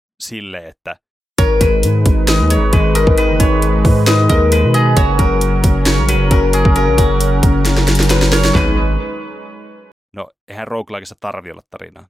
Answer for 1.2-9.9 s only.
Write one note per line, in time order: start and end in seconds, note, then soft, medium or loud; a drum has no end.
1.38 1.60 G#1 loud
1.38 2.27 D#3 medium
1.38 4.93 G#3 medium
1.38 4.93 D#4 medium
1.38 1.67 A#4 loud
1.38 4.93 B4 medium
1.38 1.81 C#5 medium
1.38 kick loud
1.38 closed hi-hat medium
1.61 1.85 G#1 loud
1.61 2.49 G#3 medium
1.61 2.72 B4 medium
1.61 kick medium
1.61 closed hi-hat medium
1.83 2.04 G#2 loud
1.83 closed hi-hat medium
2.06 2.41 G#1 loud
2.06 kick medium
2.06 closed hi-hat medium
2.28 3.17 D#3 medium
2.28 4.06 D#5 medium
2.28 snare loud
2.28 closed hi-hat medium
2.40 2.58 D#2 loud
2.50 2.72 G#3 medium
2.50 3.40 C#5 medium
2.50 closed hi-hat medium
2.56 2.72 G#1 loud
2.73 3.06 G#1 loud
2.73 3.39 G#3 medium
2.73 3.01 B4 medium
2.73 kick medium
2.73 closed hi-hat medium
2.95 3.24 A#4 medium
2.95 4.07 D#5 medium
2.95 closed hi-hat medium
3.07 3.31 G#1 loud
3.07 kick loud
3.18 4.06 D#3 medium
3.18 4.36 B4 loud
3.18 closed hi-hat medium
3.29 3.39 F#1 loud
3.40 3.83 G#1 loud
3.40 4.28 G#3 medium
3.40 5.31 C#5 medium
3.40 kick medium
3.40 closed hi-hat medium
3.62 closed hi-hat medium
3.85 4.28 G#2 loud
3.85 kick medium
3.85 open hi-hat medium
4.07 4.97 D#3 medium
4.07 4.28 B4 medium
4.07 5.86 D#5 medium
4.07 snare loud
4.07 closed hi-hat medium
4.29 4.65 D#2 loud
4.29 4.51 G#3 medium
4.29 4.58 A#4 medium
4.29 4.72 D#5 medium
4.29 kick loud
4.29 closed hi-hat medium
4.52 4.97 G#3 medium
4.52 5.25 B4 medium
4.52 closed hi-hat medium
4.64 4.95 B2 loud
4.74 6.53 G#4 medium
4.74 4.97 D#5 medium
4.74 4.96 D#5 medium
4.74 closed hi-hat medium
4.97 5.18 F#1 loud
4.97 5.85 C#3 medium
4.97 8.51 F#3 medium
4.97 8.51 C#4 medium
4.97 6.97 F#4 loud
4.97 8.51 A#4 medium
4.97 5.39 C#5 loud
4.97 kick loud
4.97 closed hi-hat medium
5.19 5.62 F#1 loud
5.19 6.07 F#3 medium
5.19 6.15 A#4 medium
5.19 kick medium
5.19 closed hi-hat medium
5.41 closed hi-hat medium
5.64 5.99 F#1 loud
5.64 kick medium
5.64 closed hi-hat medium
5.86 6.75 C#3 medium
5.86 7.77 C#5 medium
5.86 snare loud
5.86 closed hi-hat medium
5.98 6.16 A#1 loud
6.09 6.30 F#3 medium
6.09 6.37 B4 medium
6.09 closed hi-hat medium
6.14 6.30 F#1 loud
6.31 6.64 F#1 loud
6.31 6.97 F#3 medium
6.31 6.75 A#4 medium
6.31 kick medium
6.31 closed hi-hat medium
6.53 8.81 G#4 medium
6.53 7.65 C#5 medium
6.53 closed hi-hat medium
6.65 6.89 F#1 loud
6.65 kick loud
6.76 7.64 C#3 medium
6.76 6.96 A#4 loud
6.76 closed hi-hat medium
6.88 6.98 A#1 medium
6.98 7.41 F#1 loud
6.98 7.87 F#3 medium
6.98 8.28 F#4 medium
6.98 kick medium
6.98 closed hi-hat medium
7.21 closed hi-hat medium
7.43 8.51 F#1 loud
7.43 kick medium
7.43 closed hi-hat medium
7.65 8.55 C#3 medium
7.65 snare medium
7.65 closed hi-hat medium
7.77 snare medium
7.88 8.09 F#3 medium
7.88 snare medium
7.88 closed hi-hat medium
7.95 closed hi-hat medium
8.00 snare medium
8.00 closed hi-hat medium
8.10 8.55 F#3 medium
8.10 8.31 B4 medium
8.10 snare medium
8.10 closed hi-hat medium
8.22 snare medium
8.32 8.54 A#4 medium
8.32 8.55 C#5 medium
8.32 8.53 C#5 medium
8.32 snare loud
8.32 open hi-hat medium
8.44 snare loud
8.55 8.96 G#1 loud
8.55 8.76 D#3 medium
8.55 8.76 G#3 medium
8.55 8.76 B3 medium
8.55 8.76 D#4 medium
8.55 8.76 B4 medium
8.55 kick loud
8.55 clap medium
8.55 floor tom loud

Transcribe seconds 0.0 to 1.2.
sille, että